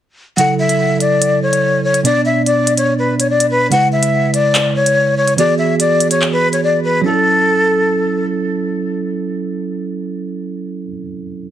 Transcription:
0.37 tine electric piano C#3 F#3 E4 A4, flute F#5, closed hi-hat
0.59 flute E5
0.69 closed hi-hat
1.00 flute D5, closed hi-hat
1.22 closed hi-hat
1.42 flute C#5
1.53 closed hi-hat
1.84 flute C#5
1.94 closed hi-hat
2.03 tine electric piano B2 B3 D4 D5, flute D5, closed hi-hat
2.26 flute E5
2.46 flute D5, closed hi-hat
2.67 closed hi-hat
2.77 flute C#5, closed hi-hat
2.99 flute B4
3.19 flute C#5, closed hi-hat
3.30 flute D5
3.40 closed hi-hat
3.51 flute B4
3.70 tine electric piano C#3 G#3 E4 B4, flute F#5, closed hi-hat
3.92 flute E5
4.03 closed hi-hat
4.34 flute D5, closed hi-hat
4.55 clap, closed hi-hat
4.76 flute C#5
4.86 closed hi-hat
5.17 flute C#5
5.28 closed hi-hat
5.37 tine electric piano E3 B3 F#4 G#4, flute D5, closed hi-hat
5.59 flute E5
5.80 flute D5, closed hi-hat
6.00 closed hi-hat
6.11 flute C#5, closed hi-hat
6.22 clap
6.32 flute B4
6.53 flute C#5, closed hi-hat
6.63 flute D5
6.84 flute B4
7.01 tine electric piano F#3 C#4, flute A4
7.06 tine electric piano E4 A4

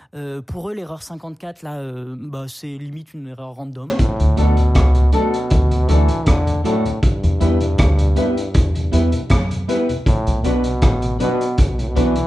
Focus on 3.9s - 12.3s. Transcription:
3.99 trombone A2, kick, closed hi-hat
4.19 tonewheel organ D2 A2, fingered electric bass D2, closed hi-hat
4.37 fingered electric bass D2, trombone B2, tonewheel organ F#3 A3 D4, clean electric guitar A3 D4 F#4 A4, grand piano D4 F#4 A4, closed hi-hat
4.57 tonewheel organ D2 A2, closed hi-hat
4.75 fingered electric bass C#2, kick, cross-stick, closed hi-hat
4.95 tonewheel organ D2 A2, closed hi-hat
5.12 trombone B2, tonewheel organ F#3 A3 D4, clean electric guitar A3 D4 F#4 A4, grand piano D4 F#4 A4, closed hi-hat
5.34 closed hi-hat
5.50 fingered electric bass D2, kick, closed hi-hat
5.70 tonewheel organ D2 A2, closed hi-hat
5.88 fingered electric bass D2, trombone E3, tonewheel organ F#3 A3 D4, clean electric guitar A3 D4 F#4 A4, grand piano D4 F#4 A4, closed hi-hat
6.08 tonewheel organ D2 A2, grand piano F#4 A4, closed hi-hat
6.26 fingered electric bass E2, trombone D3, kick, cross-stick, closed hi-hat
6.47 tonewheel organ D2 A2, closed hi-hat
6.64 trombone A2, tonewheel organ F#3 A3 D4, clean electric guitar A3 D4 F#4 A4, grand piano D4 F#4 A4, closed hi-hat
6.85 tonewheel organ D2 A2, closed hi-hat
7.03 trombone G2, kick, closed hi-hat
7.23 tonewheel organ E2 B2, fingered electric bass E2, closed hi-hat
7.40 fingered electric bass E2, tonewheel organ G3 B3 E4, clean electric guitar B3 E4 G4 B4, grand piano E4 G4 B4, closed hi-hat
7.60 tonewheel organ E2 B2, closed hi-hat
7.78 fingered electric bass D2, kick, cross-stick, closed hi-hat
7.99 tonewheel organ E2 B2, closed hi-hat
8.16 tonewheel organ G3 B3 E4, clean electric guitar B3 E4 G4 B4, grand piano E4 G4 B4, closed hi-hat
8.37 closed hi-hat
8.54 fingered electric bass E2, kick, closed hi-hat
8.75 tonewheel organ E2 B2, closed hi-hat
8.92 fingered electric bass E2, tonewheel organ G3 B3 E4, clean electric guitar B3 E4 G4 B4, grand piano E4 G4 B4, closed hi-hat
9.12 tonewheel organ E2 B2, grand piano G4 B4, closed hi-hat
9.30 fingered electric bass F#2, kick, cross-stick, closed hi-hat
9.51 tonewheel organ E2 B2, closed hi-hat
9.68 tonewheel organ G3 B3 E4, clean electric guitar B3 E4 G4 B4, grand piano E4 G4 B4, closed hi-hat
9.89 tonewheel organ E2 B2, closed hi-hat
10.06 trombone A2, kick, closed hi-hat
10.27 fingered electric bass B1, tonewheel organ B2, closed hi-hat
10.44 fingered electric bass B1, trombone B2, tonewheel organ F#3 B3 D4, clean electric guitar B3 D4 F#4 B4, grand piano D4 F#4 B4, closed hi-hat
10.64 tonewheel organ B2, closed hi-hat
10.82 fingered electric bass A1, kick, cross-stick, closed hi-hat
11.02 tonewheel organ B2, closed hi-hat
11.19 trombone B2, tonewheel organ F#3 B3 D4, clean electric guitar B3 D4 F#4 B4, grand piano D4 F#4 B4, closed hi-hat
11.41 closed hi-hat
11.58 fingered electric bass B1, trombone C#3, kick, closed hi-hat
11.70 trombone B2
11.79 trombone A2, tonewheel organ B2, closed hi-hat
11.88 trombone B2
11.95 fingered electric bass B1, trombone E3, tonewheel organ F#3 B3 D4, clean electric guitar B3 D4 F#4 B4, grand piano D4 F#4 B4, closed hi-hat
12.16 tonewheel organ B2, grand piano F#4 B4, closed hi-hat

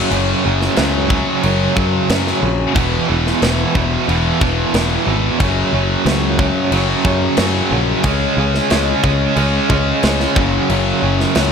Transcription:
Already playing: distorted electric guitar F#2, overdriven electric guitar C#3 F#3
0.11 picked electric bass F#1, overdriven electric guitar F#2 C#3 F#3, crash
0.44 picked electric bass F#1, overdriven electric guitar F#2 C#3 F#3
0.62 snare
0.76 picked electric bass C#2, overdriven electric guitar F#2 C#3 F#3, snare, crash
1.09 overdriven electric guitar F#2 C#3 F#3, kick
1.42 picked electric bass F#1, overdriven electric guitar F#2 C#3 F#3, crash
1.75 overdriven electric guitar F#2 C#3 F#3, picked electric bass F#2, kick
2.09 overdriven electric guitar F#2 C#3 F#3, picked electric bass F#2, snare, crash
2.27 snare
2.42 picked electric bass A#1, overdriven electric guitar F#2 C#3 F#3
2.75 picked electric bass E1, overdriven electric guitar E2 B2 E3, kick, crash
3.09 picked electric bass E1, overdriven electric guitar E2 B2 E3
3.27 snare
3.41 picked electric bass E1, overdriven electric guitar E2 B2 E3, snare, crash
3.74 picked electric bass E1, overdriven electric guitar E2 B2 E3, kick
4.07 picked electric bass E1, overdriven electric guitar E2 B2 E3, crash
4.40 picked electric bass E1, overdriven electric guitar E2 B2 E3, kick
4.73 picked electric bass E1, overdriven electric guitar E2 B2 E3, snare, crash
5.07 picked electric bass G#1, overdriven electric guitar E2 B2 E3
5.39 picked electric bass F#1, overdriven electric guitar F#2 C#3 F#3, kick, crash
5.73 picked electric bass F#1, overdriven electric guitar F#2 C#3 F#3
6.05 picked electric bass C#2, overdriven electric guitar F#2 C#3 F#3, snare, crash
6.39 overdriven electric guitar F#2 C#3 F#3, kick
6.72 picked electric bass F#1, overdriven electric guitar F#2 C#3 F#3, crash
7.05 picked electric bass F#2, overdriven electric guitar F#2 C#3 F#3, kick
7.37 overdriven electric guitar F#2 C#3 F#3, picked electric bass F#2, snare, crash
7.70 picked electric bass A#1, overdriven electric guitar F#2 C#3 F#3
8.03 picked electric bass C#2, overdriven electric guitar C#3 G#3 C#4, kick, crash
8.36 picked electric bass C#2, overdriven electric guitar C#3 G#3 C#4
8.54 snare
8.69 picked electric bass C#2, overdriven electric guitar C#3 G#3 C#4, snare, crash
9.03 picked electric bass C#2, overdriven electric guitar C#3 G#3 C#4, kick
9.36 picked electric bass C#2, overdriven electric guitar C#3 G#3 C#4, crash
9.69 picked electric bass C#2, overdriven electric guitar C#3 G#3 C#4, kick
10.03 picked electric bass C#2, overdriven electric guitar C#3 G#3 C#4, snare, crash
10.20 snare
10.35 picked electric bass F#1, overdriven electric guitar F#2 C#3 F#3, kick
10.68 picked electric bass F#1, overdriven electric guitar F#2 C#3 F#3, crash
11.02 picked electric bass F#1, overdriven electric guitar F#2 C#3 F#3
11.20 snare
11.35 picked electric bass C#2, overdriven electric guitar F#2 C#3 F#3, snare, crash

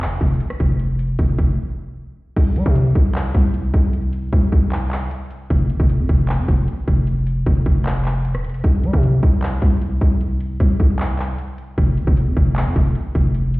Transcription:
0.01 clap, closed hi-hat
0.06 808-style bass F1
0.21 808-style bass F1, kick, closed hi-hat
0.27 closed hi-hat
0.34 closed hi-hat
0.40 closed hi-hat
0.50 cross-stick
0.60 808-style bass F1, kick, closed hi-hat
0.80 closed hi-hat
0.99 closed hi-hat
1.19 808-style bass F1, kick, closed hi-hat
1.38 808-style bass F1, kick, closed hi-hat
2.36 808-style bass C2, kick, closed hi-hat, crash
2.56 808-style bass G3, closed hi-hat
2.66 808-style bass C3, kick
2.76 closed hi-hat
2.95 808-style bass C2, kick, closed hi-hat
3.15 clap, closed hi-hat
3.35 808-style bass C2, kick, closed hi-hat
3.54 closed hi-hat
3.74 808-style bass C2, kick, closed hi-hat
3.93 closed hi-hat
4.13 closed hi-hat
4.33 808-style bass C2, kick, closed hi-hat
4.52 808-style bass C2, kick, open hi-hat
4.72 clap, closed hi-hat
4.91 clap, closed hi-hat
5.11 closed hi-hat
5.31 closed hi-hat
5.50 808-style bass F1, kick, closed hi-hat
5.70 808-style bass G1, closed hi-hat
5.80 808-style bass F1, kick
5.89 closed hi-hat
5.99 808-style bass F2
6.09 808-style bass F1, kick, closed hi-hat
6.29 clap, closed hi-hat
6.39 808-style bass F2
6.48 808-style bass F1, kick, closed hi-hat
6.68 closed hi-hat
6.88 808-style bass F1, kick, closed hi-hat
7.07 closed hi-hat
7.27 closed hi-hat
7.46 808-style bass F1, kick, closed hi-hat
7.66 808-style bass F1, kick, closed hi-hat
7.86 clap, closed hi-hat
8.05 clap, closed hi-hat
8.15 closed hi-hat
8.25 closed hi-hat
8.35 808-style bass D#1, cross-stick
8.44 closed hi-hat
8.49 808-style bass F1, closed hi-hat
8.54 closed hi-hat
8.59 closed hi-hat
8.64 808-style bass C2, kick, closed hi-hat
8.84 808-style bass G3, closed hi-hat
8.93 808-style bass C3, kick
9.03 closed hi-hat
9.23 808-style bass C2, kick, closed hi-hat
9.42 clap, closed hi-hat
9.62 808-style bass C2, kick, closed hi-hat
9.82 closed hi-hat
10.01 808-style bass C2, kick, closed hi-hat
10.21 closed hi-hat
10.41 closed hi-hat
10.60 808-style bass C2, kick, closed hi-hat
10.80 808-style bass C2, kick, open hi-hat
10.99 clap, closed hi-hat
11.19 clap, closed hi-hat
11.38 closed hi-hat
11.58 closed hi-hat
11.78 808-style bass F1, kick, closed hi-hat
11.97 808-style bass G1, closed hi-hat
12.07 808-style bass F1, kick
12.17 closed hi-hat
12.27 808-style bass F2
12.37 808-style bass F1, kick, closed hi-hat
12.56 clap, closed hi-hat
12.66 808-style bass F2
12.76 808-style bass F1, kick, closed hi-hat
12.95 closed hi-hat
13.15 808-style bass F1, kick, closed hi-hat
13.35 closed hi-hat
13.54 closed hi-hat

